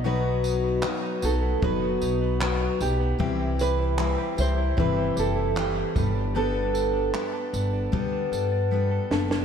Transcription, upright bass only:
X:1
M:4/4
L:1/16
Q:1/4=76
K:G
V:1 name="Upright bass" clef=bass
B,,,4- B,,, z B,,,2 F,,,2 B,,,4 B,,,2 | C,,4- C,, z C,,2 G,,,2 F,,,4 G,,,2- | G,,,4- G,,, z G,,,2 D,,2 G,,4 F,,,2 |]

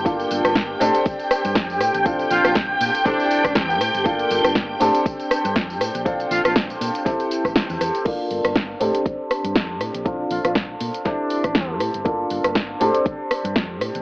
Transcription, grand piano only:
X:1
M:4/4
L:1/8
Q:"Swing 16ths" 1/4=120
K:Bblyd
V:1 name="Grand piano"
[B,DFA]3 [CDGA]4- [CDGA] | [CDFA]4 [CEGA]4 | [B,DFA]3 [CDGA]4- [CDGA] | [CDFA]4 [CEGA]4 |
[B,DF]3 [CDGA]4- [CDGA] | [CDFA]4 [CEGA]4 | [B,DFA]3 [CDGA]4- [CDGA] |]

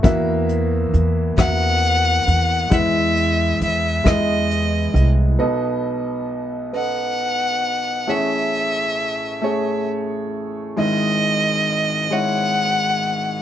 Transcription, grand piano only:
X:1
M:6/8
L:1/8
Q:3/8=45
K:E
V:1 name="Grand piano"
[^A,Fe]2 z [A,Fe]2 z | [G,Ee]2 z [G,Ed]2 z | [B,Ad]2 z [B,Ad]2 z | [A,Gc]2 z [A,Gc]2 z |
[G,Ed]2 z [G,Ec]2 z |]
V:2 name="Grand piano" clef=bass
[E,,E,]6 | [E,,E,]6 | [B,,,B,,]6 | [A,,,A,,]6 |
[G,,,G,,]6 |]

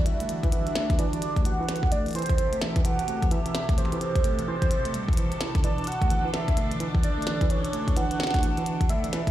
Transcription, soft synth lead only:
X:1
M:4/4
L:1/8
Q:"Swing 16ths" 1/4=129
K:Ador
V:1 name="Soft synth lead"
e4 d2 f2 | d c2 e f2 e2 | c3 c4 z | d f2 e2 z d2 |
^c2 f4 e2 |]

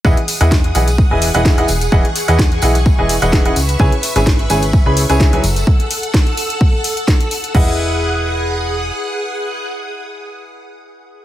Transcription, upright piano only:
X:1
M:4/4
L:1/16
Q:"Swing 16ths" 1/4=128
K:E
V:1 name="Upright piano"
[E,EGBdf] z2 [E,EGBdf] z2 [E,EGBdf] z2 [E,EGBdg] z [E,EGBdf]2 [E,EGBdf] z2 | [E,EGBdf] z2 [E,EGBdf] z2 [E,EGBdf] z2 [E,EGBdg] z [E,EGBdf]2 [C,EGBdf] z2 | [C,EGBcg] z2 [C,EGBcg] z2 [C,EGBcg] z2 [C,EGBcb] z [C,EGBcg]2 [F,EGBcg] z2 | z16 |
[EGBdf]16- | [EGBdf]16 |]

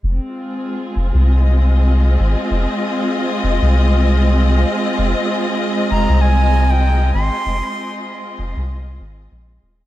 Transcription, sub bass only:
X:1
M:4/4
L:1/16
Q:"Swing 16ths" 1/4=97
K:Fm
V:1 name="Sub bass" clef=bass
F,,, z4 z F,,, C,,6- C,, A,,, z | F,,, z4 z F,,, C,,6- C,, z2 | F,,, z4 z F,,, C,,6- C,, A,,, z | F,,, z4 z F,,, C,,3 A,,,2 B,,,2 E,,,2 |]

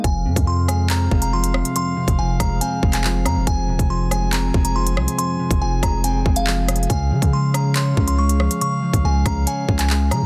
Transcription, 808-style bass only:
X:1
M:4/4
L:1/16
Q:1/4=140
K:Fm
V:1 name="808-style bass" clef=bass
F,,,2 F,, F,,6- F,, F,,,4- F,,, z | z3 F,,, F,,,2 F,,,2 z2 F,,,4 F,, F,,, | F,,,2 E,,, F,,,6- F,,, F,,,4 C,, z | z3 F,,, F,,,2 F,,,4 F,,,6 |
D,,2 D, D,6- D, D,,4- D,, z | z3 D,, D,,2 D,,2 z2 D,,4 D, D,, |]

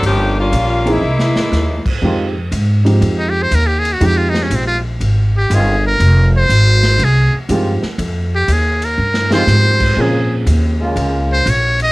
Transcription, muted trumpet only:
X:1
M:4/4
L:1/16
Q:"Swing" 1/4=121
K:Fm
V:1 name="Muted trumpet"
z16 | z8 z E G c B G A _G | G F E D C F z4 G2 A2 B2- | B2 c6 A2 z6 |
z2 G2 A2 B4 c6 | A2 z8 c2 d2 e2 |]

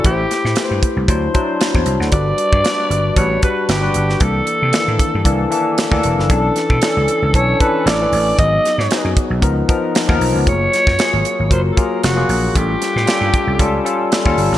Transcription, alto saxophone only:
X:1
M:4/4
L:1/16
Q:"Swing 16ths" 1/4=115
K:Amix
V:1 name="Alto saxophone"
G6 z8 z2 | d8 c2 B2 G4 | A12 z4 | A8 c2 B2 d4 |
^d6 z8 z2 | c8 =c3/2 A/2 ^A2 F4 | G12 z4 |]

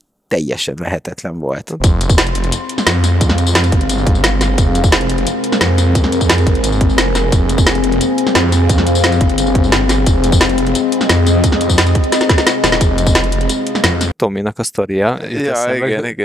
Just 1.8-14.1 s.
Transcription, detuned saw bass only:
X:1
M:4/4
L:1/8
Q:1/4=175
K:Fm
V:1 name="Detuned saw bass" clef=bass
F,,,3 F,,, z2 F,,2- | F,,3 G,,,4- G,,, | F,,,3 F,,, z2 F,,2- | F,,3 A,,,3 F,,,2 |
F,,,3 F,,, z2 F,,2- | F,,3 G,,,4- G,,, | F,,,3 F,,, z2 F,,2- | F,,3 z4 E,,, |
F,,,3 F,,, z2 F,,2 |]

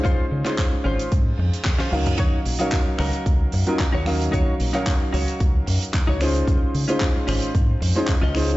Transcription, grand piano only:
X:1
M:4/4
L:1/16
Q:1/4=112
K:Ebdor
V:1 name="Grand piano"
[A,DEFc]3 [A,DEFc]8- [A,DEFc]3 [G,DEBf]2- | [G,DEBf]3 [G,DEBf]8 [G,DEFB] z2 [G,DEBf]2- | [G,DEBf]3 [G,DEBf]8- [G,DEBf]3 [A,DEFc]2- | [A,DEFc]3 [A,DEFc]8 [A,DEFc] z2 [A,DEFc]2 |]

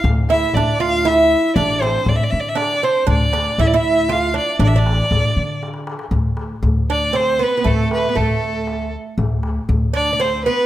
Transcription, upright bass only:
X:1
M:3/4
L:1/16
Q:1/4=118
K:Dm
V:1 name="Upright bass" clef=bass
D,,4 D,,8 | A,,,4 D,, z D,6 | D,,4 D,,8 | A,,,4 D,, z D,6 |
D,,4 D,,8 | D,,4 D,,8 | D,,4 D,,8 |]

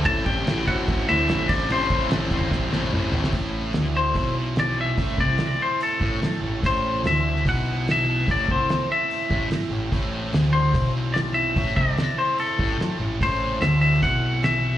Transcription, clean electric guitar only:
X:1
M:4/4
L:1/8
Q:1/4=146
K:Am
V:1 name="Clean electric guitar"
a g2 ^f2 e2 d | c2 z6 | z3 c2 z d e- | e d2 c A3 z |
c2 e2 ^f2 e2 | d c2 e3 z2 | z3 c2 z d e- | e d2 c A3 z |
c2 e e ^f2 e2 |]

